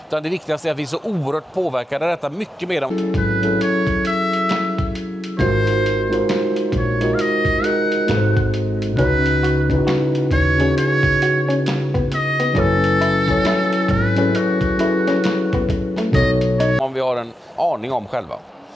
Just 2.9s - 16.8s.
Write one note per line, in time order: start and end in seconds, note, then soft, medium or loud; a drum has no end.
2.90 3.42 F#3 medium
2.90 3.43 C#4 medium
2.90 3.44 E4 medium
2.90 3.29 G#4 medium
2.90 3.45 A4 medium
2.90 5.41 G#5 medium
2.98 closed hi-hat soft
3.14 3.54 G#1 medium
3.14 3.58 B4 medium
3.14 kick medium
3.14 closed hi-hat medium
3.42 4.93 F#3 medium
3.42 4.93 C#4 medium
3.42 4.94 E4 medium
3.42 4.94 G#4 medium
3.42 4.94 A4 medium
3.42 closed hi-hat soft
3.61 4.03 C#5 medium
3.61 closed hi-hat medium
3.87 kick medium
3.87 closed hi-hat soft
4.05 4.91 E5 medium
4.05 closed hi-hat medium
4.33 closed hi-hat soft
4.49 finger snap medium
4.49 snare loud
4.49 closed hi-hat medium
4.78 kick medium
4.78 closed hi-hat soft
4.95 closed hi-hat medium
5.24 closed hi-hat soft
5.38 6.18 G#1 loud
5.38 6.00 G#3 medium
5.38 6.00 D#4 medium
5.38 6.00 F4 medium
5.38 6.01 F#4 medium
5.38 6.01 A#4 medium
5.38 6.24 C5 loud
5.38 6.02 C5 loud
5.38 kick loud
5.38 closed hi-hat medium
5.67 closed hi-hat soft
5.86 closed hi-hat medium
6.10 6.85 G#3 medium
6.10 6.86 D#4 medium
6.10 6.86 F4 medium
6.10 6.87 F#4 medium
6.10 6.87 A#4 medium
6.10 closed hi-hat soft
6.14 6.87 C5 medium
6.29 finger snap medium
6.29 snare loud
6.29 closed hi-hat medium
6.56 closed hi-hat soft
6.72 7.12 A#1 medium
6.72 kick medium
6.72 closed hi-hat medium
6.78 7.16 C#5 medium
7.00 7.56 G#3 medium
7.00 7.56 D#4 medium
7.00 7.56 F4 medium
7.00 7.57 F#4 medium
7.00 7.57 A#4 medium
7.00 7.57 D#5 medium
7.00 closed hi-hat soft
7.14 7.22 F5 medium
7.19 7.66 D#5 medium
7.19 closed hi-hat medium
7.45 kick medium
7.45 closed hi-hat soft
7.61 8.06 G#3 medium
7.61 8.06 D#4 medium
7.61 8.07 F#4 medium
7.61 8.08 G#4 medium
7.61 8.09 A#4 medium
7.61 8.53 F#5 medium
7.61 closed hi-hat medium
7.66 8.09 D#5 medium
7.92 closed hi-hat soft
8.07 8.98 G#1 medium
8.07 8.87 G#3 medium
8.07 8.88 D#4 medium
8.07 8.88 F#4 medium
8.07 8.89 A4 medium
8.07 8.17 B4 medium
8.07 snare loud
8.07 closed hi-hat medium
8.11 finger snap medium
8.17 8.92 C5 medium
8.37 kick medium
8.37 closed hi-hat soft
8.54 closed hi-hat medium
8.82 closed hi-hat soft
8.97 9.76 C#2 loud
8.97 9.58 C#3 medium
8.97 9.59 C#4 medium
8.97 9.16 C#4 medium
8.97 9.59 D#4 medium
8.97 9.59 F#4 medium
8.97 9.83 B4 loud
8.97 9.60 B4 loud
8.97 kick loud
8.97 closed hi-hat medium
9.26 closed hi-hat soft
9.43 9.60 F#4 medium
9.43 closed hi-hat medium
9.69 10.44 C#3 medium
9.69 10.44 C#4 medium
9.69 10.45 D#4 medium
9.69 9.76 E4 medium
9.69 kick medium
9.69 closed hi-hat soft
9.73 10.46 B4 medium
9.78 10.49 F#4 medium
9.87 10.04 F#4 medium
9.87 finger snap medium
9.87 snare loud
9.87 closed hi-hat medium
10.15 closed hi-hat soft
10.31 10.71 D#2 medium
10.31 10.74 C#5 loud
10.31 muted clean electric guitar stroke soft
10.31 kick medium
10.31 closed hi-hat medium
10.57 12.08 C#3 medium
10.57 12.09 C#4 medium
10.57 10.71 C#4 medium
10.57 12.09 D#4 medium
10.57 12.10 F#4 medium
10.57 12.10 G#4 medium
10.57 closed hi-hat soft
10.77 11.62 C#5 loud
10.77 muted clean electric guitar stroke soft
10.77 closed hi-hat medium
11.03 kick medium
11.03 closed hi-hat soft
11.22 11.40 F#4 medium
11.22 closed hi-hat medium
11.49 11.60 C#4 medium
11.49 closed hi-hat soft
11.66 finger snap medium
11.66 snare loud
11.66 closed hi-hat medium
11.94 12.05 B3 medium
11.94 kick medium
11.94 closed hi-hat soft
12.12 12.61 D#5 loud
12.12 muted clean electric guitar stroke soft
12.12 closed hi-hat medium
12.40 12.50 B3 medium
12.40 closed hi-hat soft
12.53 13.34 F#1 medium
12.53 13.16 F#3 medium
12.53 13.16 C#4 medium
12.53 12.74 C#4 medium
12.53 13.17 E4 medium
12.53 13.17 A4 medium
12.53 13.17 G#5 medium
12.53 kick loud
12.53 closed hi-hat medium
12.58 13.92 A4 loud
12.58 13.18 B4 medium
12.84 closed hi-hat soft
13.01 13.18 E4 medium
13.01 closed hi-hat medium
13.27 14.02 F#3 medium
13.27 14.02 C#4 medium
13.27 14.03 E4 medium
13.27 14.04 A4 medium
13.27 14.04 C#5 medium
13.27 14.03 G#5 medium
13.27 kick medium
13.27 closed hi-hat soft
13.45 13.64 E4 medium
13.45 finger snap medium
13.45 snare loud
13.45 closed hi-hat medium
13.72 closed hi-hat soft
13.88 14.29 G#1 medium
13.88 14.38 B4 medium
13.88 muted clean electric guitar stroke soft
13.88 kick medium
13.88 closed hi-hat medium
14.15 14.71 F#3 medium
14.15 14.71 C#4 medium
14.15 14.29 C#4 medium
14.15 14.72 E4 medium
14.15 14.73 G#4 medium
14.15 14.73 A4 medium
14.15 14.73 B4 medium
14.15 closed hi-hat soft
14.35 15.69 F#4 medium
14.35 muted clean electric guitar stroke soft
14.35 closed hi-hat medium
14.61 kick medium
14.61 closed hi-hat soft
14.78 15.99 F#3 medium
14.78 15.99 C#4 medium
14.78 16.00 E4 medium
14.78 14.98 E4 medium
14.78 16.00 G#4 medium
14.78 16.00 A4 medium
14.78 16.01 B4 medium
14.78 closed hi-hat medium
15.08 15.18 C#4 medium
15.08 snare soft
15.08 closed hi-hat soft
15.24 finger snap medium
15.24 snare loud
15.24 closed hi-hat medium
15.53 15.65 B3 medium
15.53 kick medium
15.53 closed hi-hat soft
15.69 muted clean electric guitar stroke soft
15.69 kick medium
15.69 closed hi-hat medium
15.96 16.09 A3 medium
15.96 snare soft
15.96 closed hi-hat soft
16.11 16.79 B1 medium
16.11 16.74 B2 medium
16.11 16.74 B3 medium
16.11 16.75 D#4 medium
16.11 16.75 A4 medium
16.11 16.76 C#5 loud
16.11 16.31 D#5 loud
16.11 kick loud
16.11 closed hi-hat medium
16.41 closed hi-hat soft
16.59 16.77 D#4 medium
16.59 16.79 C#5 loud
16.59 closed hi-hat medium